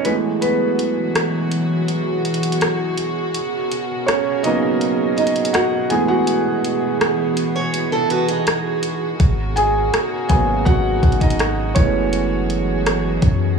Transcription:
0.05 string section B2 E3 F#3 F#4 G#4, felt piano E3 G#3 A3 B3 B4, closed hi-hat
0.41 felt piano B3 B4, closed hi-hat
0.79 closed hi-hat
1.15 cross-stick, closed hi-hat
1.51 closed hi-hat
1.88 closed hi-hat
2.25 closed hi-hat
2.34 closed hi-hat
2.43 closed hi-hat
2.52 closed hi-hat
2.61 cross-stick, closed hi-hat
2.97 closed hi-hat
3.34 string section C#3 A#4, closed hi-hat
3.71 closed hi-hat
4.06 felt piano C#4 C#5, cross-stick, closed hi-hat
4.43 felt piano C#3 F#3 A#3 B3 D#4 D#5, closed hi-hat
4.81 closed hi-hat
5.16 felt piano D#4 D#5, closed hi-hat
5.27 closed hi-hat
5.36 closed hi-hat
5.45 closed hi-hat
5.53 felt piano F#4 F#5, cross-stick, closed hi-hat
5.90 felt piano E3 G#3 A3 B3 G#4 G#5, string section E3 B3 F#4, closed hi-hat
6.08 felt piano F#4 F#5
6.27 closed hi-hat
6.64 closed hi-hat
7.01 cross-stick, closed hi-hat
7.37 closed hi-hat
7.56 steel-string acoustic guitar G#4 C#5
7.74 closed hi-hat
7.92 steel-string acoustic guitar E4 A4
8.10 steel-string acoustic guitar F#4 B4, closed hi-hat
8.28 steel-string acoustic guitar D#4 G#4, closed hi-hat
8.47 cross-stick, closed hi-hat
8.83 closed hi-hat
9.20 808-style bass G#1, string section C#3 A#4, kick, closed hi-hat
9.56 felt piano G#4 G#5, closed hi-hat
9.94 cross-stick, closed hi-hat
10.29 808-style bass G#1, felt piano C#3 F#3 A#3 B3 G#4 G#5, kick, closed hi-hat
10.65 808-style bass G#1, felt piano F#4 F#5, kick, closed hi-hat
11.03 808-style bass G#1, kick, closed hi-hat
11.12 closed hi-hat
11.20 felt piano D#4 D#5, kick, closed hi-hat
11.30 closed hi-hat
11.39 cross-stick, closed hi-hat
11.75 808-style bass F#1, string section B2 E3 F#3 G#4, felt piano E3 G#3 A3 B3 C#4 C#5, kick, closed hi-hat
12.13 closed hi-hat
12.50 closed hi-hat
12.86 cross-stick, closed hi-hat
13.22 808-style bass F#2, kick, closed hi-hat

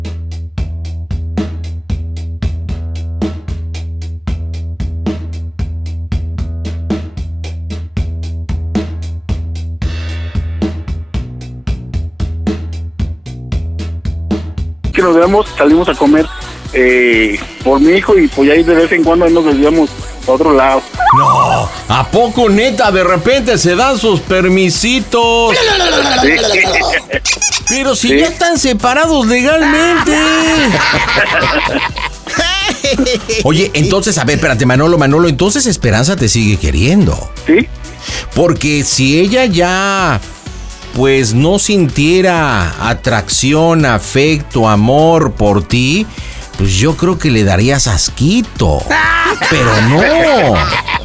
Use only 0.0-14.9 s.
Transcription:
Already playing: fingered electric bass E2
0.05 snare, closed hi-hat
0.32 closed hi-hat
0.58 fingered electric bass E2, kick, closed hi-hat
0.85 closed hi-hat
1.11 fingered electric bass E2, kick, closed hi-hat
1.38 snare, closed hi-hat
1.64 closed hi-hat
1.90 fingered electric bass E2, kick, closed hi-hat
2.17 closed hi-hat
2.42 fingered electric bass E2, kick, closed hi-hat
2.69 fingered electric bass E2, kick, snare, closed hi-hat
2.95 closed hi-hat
3.22 snare, closed hi-hat
3.48 fingered electric bass E2, kick, snare, closed hi-hat
3.74 closed hi-hat
4.02 closed hi-hat
4.27 fingered electric bass E2, kick, closed hi-hat
4.54 closed hi-hat
4.80 fingered electric bass E2, kick, closed hi-hat
5.06 snare, closed hi-hat
5.33 closed hi-hat
5.59 fingered electric bass E2, kick, closed hi-hat
5.86 closed hi-hat
6.12 fingered electric bass E2, kick, closed hi-hat
6.38 fingered electric bass E2, kick, closed hi-hat
6.65 snare, closed hi-hat
6.90 snare, closed hi-hat
7.17 fingered electric bass E2, kick, closed hi-hat
7.44 closed hi-hat
7.70 snare, closed hi-hat
7.97 fingered electric bass E2, kick, closed hi-hat
8.23 closed hi-hat
8.49 fingered electric bass E2, kick, closed hi-hat
8.75 snare, closed hi-hat
9.02 closed hi-hat
9.29 fingered electric bass E2, kick, snare, closed hi-hat
9.55 closed hi-hat
9.82 fingered electric bass E2, kick, crash
10.09 closed hi-hat
10.35 fingered electric bass E2, kick, closed hi-hat
10.62 snare, closed hi-hat
10.88 fingered electric bass E2, kick, closed hi-hat
11.14 fingered electric bass B1, kick, snare, closed hi-hat
11.41 closed hi-hat
11.67 fingered electric bass B1, kick, closed hi-hat
11.93 fingered electric bass E2, kick, closed hi-hat
12.20 fingered electric bass E2, kick, snare, closed hi-hat
12.47 snare, closed hi-hat
12.73 closed hi-hat
12.99 fingered electric bass E2, kick, closed hi-hat
13.26 fingered electric bass B1, closed hi-hat
13.52 fingered electric bass E2, kick, closed hi-hat
13.79 snare, closed hi-hat
14.05 fingered electric bass E2, kick, closed hi-hat
14.31 snare, closed hi-hat
14.58 fingered electric bass E2, kick, closed hi-hat
14.84 fingered electric bass B1, kick, closed hi-hat

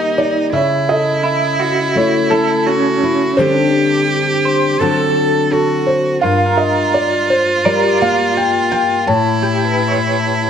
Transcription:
Already playing: steel-string acoustic guitar D#3 G3 A#3 D#4 G4, cello D#4, clean electric guitar D#4, felt piano D#5
0.18 steel-string acoustic guitar D#4, felt piano D5
0.52 steel-string acoustic guitar C#3, cello E4, felt piano C#5 E5
0.89 felt piano A4 D#5
1.23 clean electric guitar E4
1.60 clean electric guitar F#4
1.95 steel-string acoustic guitar A3, felt piano E4 C#5
2.30 steel-string acoustic guitar C#4 E4, felt piano A4, clean electric guitar A4
2.66 clean electric guitar C#4, cello F#4
3.03 steel-string acoustic guitar E4
3.37 steel-string acoustic guitar D3 G3 C4 D4 G4, felt piano G4 C5, cello G4
4.45 clean electric guitar C5
4.79 steel-string acoustic guitar D3 F#3 C4 F#4 A4, cello A4, clean electric guitar A4
5.51 cello F#4, felt piano A4
5.86 felt piano C5
6.21 steel-string acoustic guitar G2, cello F4, clean electric guitar F4, felt piano A#4 F5
6.46 clean electric guitar A#4
6.57 felt piano D#5
6.94 felt piano D5
7.30 felt piano C5
7.65 steel-string acoustic guitar G3, clean electric guitar A#4, felt piano A#4 D5
7.87 clean electric guitar D5
8.01 steel-string acoustic guitar A#3 F4 A#4, felt piano F5
8.37 felt piano G5
8.72 steel-string acoustic guitar F4, felt piano G5
9.07 steel-string acoustic guitar A2, cello E4, felt piano C#5 A5
9.43 clean electric guitar G4
9.65 clean electric guitar B4
9.88 clean electric guitar C#5

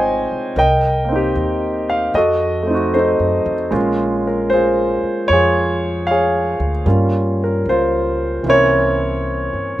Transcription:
Already playing: upright bass G#1, grand piano C3 G#3 C4 D#4 F4 G#4 C5 C#5 D#5 F5 G5 G#5
0.31 muted upright bass stroke
0.56 upright bass C2, grand piano A#4 D#5 G5
1.05 grand piano A#3 C4
1.12 grand piano D#4 G4
1.35 upright bass D#2
1.89 grand piano F5
2.14 upright bass F2, grand piano F#4 A4 D#5
2.63 grand piano A3 C4
2.70 grand piano D#4 F#4
2.94 grand piano D#4 A4 C5
3.20 upright bass F#2
3.46 upright bass F2
3.71 upright bass A#1, grand piano G#3 A#3 C#4 F4
4.27 grand piano A#4
4.50 grand piano C5
4.54 grand piano F4 G#4
5.03 muted upright bass stroke
5.28 upright bass F2, grand piano C#5
5.33 grand piano F4 G#4
6.07 grand piano F5
6.11 grand piano G#4 C#5
6.60 upright bass D2
6.86 upright bass G2, grand piano G3 A#3 C#4 F4
7.44 grand piano A#4
7.66 upright bass C#2, grand piano C5
7.70 grand piano F4
8.43 upright bass C2, grand piano E3 A#3 C#4
8.48 grand piano C4 E4 A#4 C#5
9.54 upright bass G2

